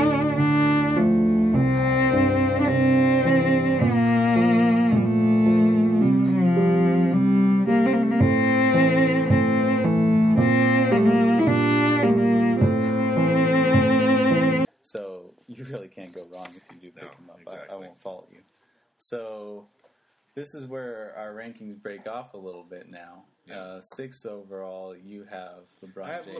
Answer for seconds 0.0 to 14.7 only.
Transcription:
0.00 1.50 D2 soft
0.00 1.50 A2 soft
0.00 0.37 D4 medium
0.38 1.50 D3 soft
0.38 0.98 D4 medium
0.96 1.52 F3 soft
0.96 1.57 A3 medium
1.53 3.75 C2 soft
1.53 2.60 C4 medium
2.12 3.76 G2 soft
2.61 2.69 D4 soft
2.68 3.76 C3 soft
2.68 3.81 C4 medium
3.25 3.78 E3 soft
3.79 4.90 A#2 medium
3.79 4.92 A#3 medium
4.36 5.44 F3 soft
4.91 5.98 A#2 soft
4.91 4.98 A3 medium
4.97 5.06 G3 medium
5.05 6.03 A3 medium
5.46 5.99 F3 soft
6.01 7.10 C3 medium
6.01 6.31 G3 medium
6.30 7.15 F3 medium
6.57 7.66 G3 soft
7.11 8.17 C3 soft
7.11 7.67 G3 medium
7.67 8.19 G3 soft
7.67 7.87 A#3 medium
7.86 7.95 C4 medium
7.93 8.04 A#3 medium
8.02 8.12 A3 medium
8.11 8.22 A#3 medium
8.20 9.28 A2 medium
8.20 9.29 C4 medium
8.74 9.83 E3 soft
9.30 10.34 A2 soft
9.30 9.86 C4 medium
9.84 10.36 E3 soft
9.84 10.37 A3 medium
10.37 11.45 A#2 medium
10.37 10.93 C4 medium
10.91 12.01 G3 medium
10.91 10.98 A#3 medium
10.97 11.07 A3 medium
11.05 11.41 A#3 medium
11.39 11.48 E4 medium
11.47 12.56 A#2 soft
11.47 12.05 D4 medium
12.03 12.58 G3 soft
12.03 12.10 A#3 medium
12.08 12.18 A3 medium
12.17 12.60 A#3 medium
12.60 13.73 A2 medium
12.60 14.65 C4 medium
13.17 14.29 E3 soft
13.74 14.65 A2 soft
14.31 14.65 E3 soft

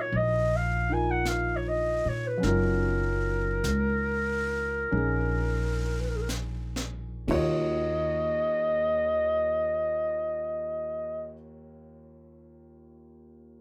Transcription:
0.00 2.36 F#3 soft
0.00 2.38 C#4 soft
0.00 0.88 D#4 soft
0.00 0.90 F4 soft
0.00 0.91 A#4 soft
0.00 0.18 C#5 medium
0.12 2.00 A#1 medium
0.12 brush sweep soft
0.16 0.58 D#5 medium
0.57 0.95 F5 medium
0.89 2.41 D#4 soft
0.89 2.42 F4 soft
0.89 2.43 A#4 soft
0.89 1.13 G#5 medium
1.11 1.30 F#5 medium
1.25 1.58 F5 medium
1.25 brush sweep soft
1.25 snare soft
1.25 hi-hat pedal soft
1.57 1.70 C#5 medium
1.69 2.11 D#5 medium
2.05 2.39 A#2 medium
2.05 2.29 C#5 medium
2.27 2.45 B4 medium
2.37 7.26 F#3 soft
2.37 4.90 C#4 soft
2.43 3.60 F#1 medium
2.43 4.91 D#4 soft
2.43 7.28 F4 soft
2.43 6.02 A#4 medium
2.43 brush sweep soft
2.43 snare soft
2.48 7.31 A#4 soft
3.64 4.87 C#2 medium
3.64 brush sweep soft
3.64 snare soft
3.64 hi-hat pedal medium
4.91 7.25 A#1 medium
4.91 7.28 C#4 soft
4.91 7.29 D#4 soft
4.91 7.29 G#4 soft
4.91 brush sweep soft
6.00 6.10 B4 medium
6.09 6.18 A#4 medium
6.17 6.23 G#4 soft
6.22 6.29 A#4 soft
6.29 snare soft
6.29 hi-hat pedal soft
6.76 snare soft
7.28 11.32 D#2 soft
7.28 11.29 D#2 medium
7.28 11.33 D#3 soft
7.28 11.33 F4 soft
7.28 11.34 F#4 soft
7.28 11.35 C#5 medium
7.28 kick soft
7.28 ride soft
7.32 11.32 D#5 medium

